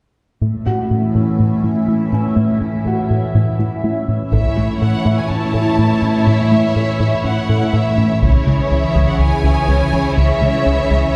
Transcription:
0.42 analog synth bass A2, cello section A2, analog synth pad E3 C#4 E4 E5, synth arpeggio sound A3
0.66 analog synth bass A2, synth arpeggio sound C#4, felt piano F#4 F#5
0.91 analog synth bass A2, synth arpeggio sound A4
1.15 analog synth bass A2, synth arpeggio sound A4
1.39 analog synth bass A2, synth arpeggio sound A3
1.64 analog synth bass A3, synth arpeggio sound E4
1.88 analog synth bass A3, synth arpeggio sound E4
2.12 analog synth bass A2, synth arpeggio sound C#4, felt piano G#5
2.36 analog synth bass A2, synth arpeggio sound A3
2.61 analog synth bass A2, synth arpeggio sound C#4
2.85 analog synth bass A2, felt piano F#4 F#5, synth arpeggio sound A4
3.10 analog synth bass A2, synth arpeggio sound A4
3.35 analog synth bass A2, synth arpeggio sound A3
3.59 analog synth bass A3, synth arpeggio sound E4
3.84 analog synth bass A3, synth arpeggio sound E4
4.08 analog synth bass A2, synth arpeggio sound C#4
4.32 cello section A2, analog synth bass A2, analog synth pad E3 C#4 E4 E5, synth arpeggio sound A3, violin section E4 C#5 E5, taiko
4.57 analog synth bass A3, synth arpeggio sound E4
4.82 analog synth bass A2, synth arpeggio sound A4, violin section F#5
5.05 analog synth bass A2, synth arpeggio sound A3, felt piano E5
5.19 violin section G#5
5.30 analog synth bass A2, synth arpeggio sound C#4, violin section A5
5.54 analog synth bass A2, felt piano E4 E5, synth arpeggio sound A4
5.79 analog synth bass A2, synth arpeggio sound A3
6.02 analog synth bass A2, synth arpeggio sound C#4
6.27 analog synth bass A2, synth arpeggio sound A3, violin section E5
6.52 analog synth bass A3, synth arpeggio sound E4
6.76 analog synth bass A2, synth arpeggio sound A4, felt piano C#5
7.00 analog synth bass A2, synth arpeggio sound A3
7.24 analog synth bass A2, synth arpeggio sound C#4, violin section F#5
7.49 analog synth bass A2, synth arpeggio sound A4
7.73 analog synth bass A2, synth arpeggio sound A3, violin section E5
7.98 analog synth bass A2, synth arpeggio sound C#4
8.22 analog synth bass C#2, cello section C#3, synth arpeggio sound C#3, analog synth pad E3 C#4 G#4 C#5, violin section E4 C#5, taiko
8.47 analog synth bass C#3, synth arpeggio sound G#3
8.71 analog synth bass C#2, synth arpeggio sound C#4, violin section E5
8.95 analog synth bass C#2, synth arpeggio sound C#3, taiko
9.09 violin section F#5
9.19 analog synth bass C#2, synth arpeggio sound E3, violin section G#5
9.44 analog synth bass C#2, synth arpeggio sound C#4, felt piano E5
9.68 analog synth bass C#2, synth arpeggio sound C#3
9.92 analog synth bass C#2, synth arpeggio sound E3
10.17 analog synth bass C#2, synth arpeggio sound C#3, violin section E5
10.41 analog synth bass C#3, synth arpeggio sound G#3
10.65 analog synth bass C#2, synth arpeggio sound C#4
10.91 analog synth bass C#2, synth arpeggio sound C#3

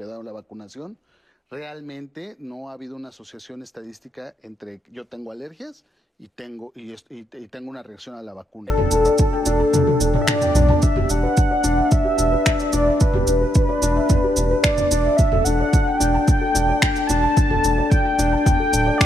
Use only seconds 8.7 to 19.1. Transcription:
Already playing: felt piano D4 A4 D5 G5 A5, soft synth lead A4
8.78 sub bass E1, felt piano A4, mid tom
8.91 sub bass E1, felt piano D4, shaker
9.05 felt piano D5, shaker
9.18 felt piano D4, kick, shaker
9.33 felt piano G5
9.46 sub bass E1, felt piano D4, shaker
9.60 felt piano A5
9.73 felt piano D4, mid tom, high tom, shaker
9.87 felt piano A4, high tom
10.00 sub bass E1, felt piano D4, shaker
10.14 felt piano D5, mid tom
10.21 soft synth lead E5
10.28 felt piano D4, soft synth lead D5, finger snap, mid tom, shaker
10.42 felt piano G5, mid tom, shaker
10.55 sub bass B1, felt piano D4, mid tom, shaker
10.69 felt piano A5, mid tom
10.82 felt piano D4, soft synth lead E5, kick, shaker
10.96 sub bass E1, felt piano G4, mid tom
11.09 sub bass E1, felt piano D4, soft synth lead F#5, shaker
11.23 felt piano B4
11.37 felt piano D4, kick, shaker
11.51 felt piano D5
11.64 sub bass E1, felt piano D4, shaker
11.78 felt piano E5
11.91 felt piano D4, soft synth lead E5, kick, shaker
12.04 felt piano G4
12.18 sub bass E1, felt piano D4, shaker
12.32 felt piano B4
12.45 felt piano D4, finger snap, kick, shaker
12.60 felt piano D5, shaker
12.73 sub bass E1, felt piano D4, soft synth lead D5, shaker
12.87 felt piano E5
13.00 felt piano D4, soft synth lead B4, kick, shaker
13.14 sub bass E1, felt piano G4, mid tom
13.27 sub bass E1, felt piano D4, shaker
13.41 felt piano B4
13.55 felt piano D4, kick, shaker
13.69 felt piano D5
13.82 sub bass E1, felt piano D4, shaker
13.96 felt piano E5
14.09 felt piano D4, kick, mid tom, shaker
14.23 felt piano G4
14.36 sub bass E1, felt piano D4, shaker
14.51 felt piano B4
14.63 felt piano D4, soft synth lead D5, finger snap, kick, shaker
14.78 felt piano D5, mid tom, shaker
14.91 sub bass E1, felt piano D4, shaker
15.05 felt piano E5
15.17 felt piano D4, soft synth lead E5, kick, shaker
15.32 sub bass E1, felt piano A4, mid tom
15.44 sub bass E1, felt piano D4, soft synth lead F#5, shaker
15.60 felt piano D5
15.73 felt piano D4, kick, shaker
15.87 felt piano G5
15.98 sub bass E1, felt piano D4, soft synth lead G5, shaker
16.14 felt piano A5
16.27 felt piano D4, kick, shaker
16.41 felt piano A4
16.55 sub bass E1, felt piano D4, shaker
16.69 felt piano D5
16.82 felt piano D4, finger snap, kick, shaker
16.96 felt piano G5, shaker
17.07 sub bass E1, felt piano D4, soft synth lead A5, shaker
17.23 felt piano A5
17.37 felt piano D4, kick, shaker
17.50 sub bass E1, felt piano A4, mid tom
17.64 sub bass E1, felt piano D4, shaker
17.78 felt piano D5
17.90 felt piano D4, soft synth lead G5, kick, shaker
18.05 felt piano G5
18.18 sub bass E1, felt piano D4, shaker
18.32 felt piano A5
18.45 felt piano D4, soft synth lead G5, kick, mid tom, shaker
18.60 felt piano A4
18.73 sub bass D1, felt piano D4, shaker
18.86 felt piano D5
18.98 felt piano D4, soft synth lead D5, finger snap, kick, shaker

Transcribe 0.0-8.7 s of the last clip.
da la vacunación. Realmente no ha habido una asociación estadística entre yo tengo alergias y tengo, y- y tengo una reacción a la vacuna.